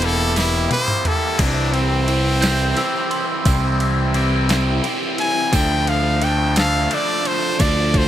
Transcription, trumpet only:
0.05 A4
0.39 E4
0.73 C5
1.08 A4
1.41 D4
1.73 C4
5.20 G#5
5.55 G5
5.89 F5
6.24 G5
6.59 F5
6.94 D5
7.27 C5
7.60 D5
7.97 C5

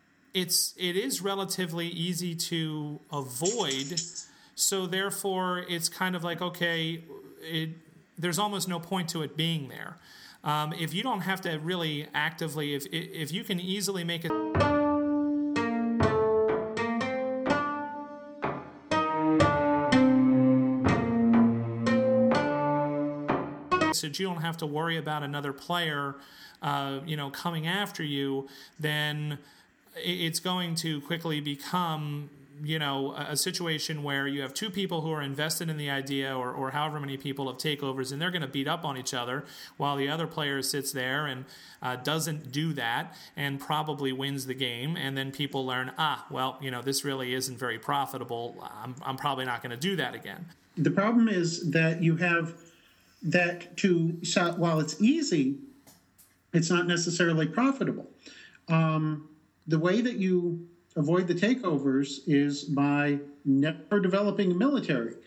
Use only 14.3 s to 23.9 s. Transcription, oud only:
Already playing: D#4
14.60 D4
15.56 A#3
16.03 A3
16.77 A#3
17.01 C4
17.50 D4
18.91 D#4
19.40 D4
19.92 C4
20.88 A#3
21.87 C4
22.35 D4
23.72 F#4
23.81 D#4

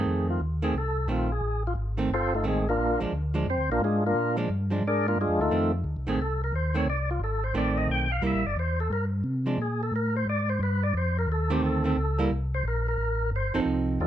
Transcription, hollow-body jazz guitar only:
Already playing: D#3 A3 C4
0.62 D#3 A3 C4
1.08 D#3 A3 C4
1.97 D#3 A3 C4
2.44 D#3 A3 C4
3.00 F3 G#3 D4
3.34 F3 G#3 D4
4.37 F3 G#3 D4
4.70 F3 G#3 D4
5.51 D#3 A3 C4
6.07 D#3 A3 C4
6.74 D#3 A3 C4
7.54 D#3 A3 C4
8.22 G3 A#3 E4
9.46 F3 G#3 D4
11.50 D#3 A3 C4
11.84 D#3 A3 C4
12.19 G3 A#3 E4
13.54 F3 C4 D#4 A4

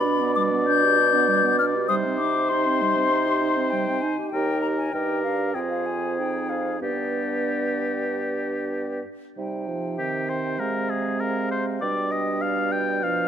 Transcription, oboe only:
Already playing: D5
1.89 C5
4.33 A#4
4.95 A#4
5.54 G#4
6.82 G4
9.98 G4
10.29 C5
10.59 A#4
10.90 G#4
11.20 A#4
11.51 C5
11.81 D5
12.11 D#5
12.42 F5
12.72 G5
13.03 F5

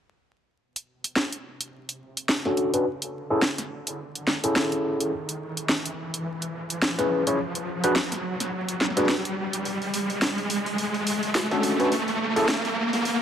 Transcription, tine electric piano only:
2.45 C#4 D4 F#4 A4
2.74 C#4 D4 F#4 B4
3.30 C#4 E4 G#4 A4
4.44 C#4 E4 G#4 A4
6.98 C#4 E4 G#4 B4
7.27 C#4 E4 G#4 C#5
7.84 D4 F#4 G#4 B4
8.97 D4 F#4 G#4 B4
11.51 C#4 D4 F#4 A4
11.80 C#4 D4 F#4 B4
12.36 C#4 E4 G#4 A4

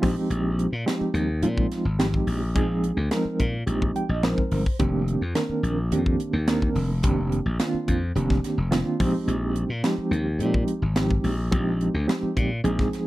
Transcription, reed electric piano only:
0.02 F3 G#3 C4 D#4 G4
0.86 F3 G#3 C4 D#4 G4
1.43 F3 G#3 C4 D#4 F4
1.99 F3 G#3 C4 D#4 G4
2.55 F3 G#3 C4 D#4 G#4
3.11 F3 G#3 C4 D#4 A#4
3.67 F3 G#3 C4 D#4 G4
3.96 G5
4.10 D#5
4.23 F3 G#3 C4 D#4 A#4 C5
4.80 D#3 A#3 C4 D4 G4
5.35 D#3 A#3 C4 D4 A#4
5.93 D#3 A#3 C4 D4 G4
6.48 D#3 A#3 C4 D4 A#4
7.04 D#3 A#3 C4 D4 G4
7.60 D#3 A#3 C4 D4 F4
8.16 D#3 A#3 C4 D4 G4
8.71 D#3 A#3 C4 D4 F4
9.00 F3 G#3 C4 D#4 G4
9.83 F3 G#3 C4 D#4 G4
10.40 F3 G#3 C4 D#4 G4
10.96 F3 G#3 C4 D#4 G4
11.51 F3 G#3 C4 D#4 G4
12.08 F3 G#3 C4 D#4 G4
12.64 F3 G#3 C4 D#4 G#4

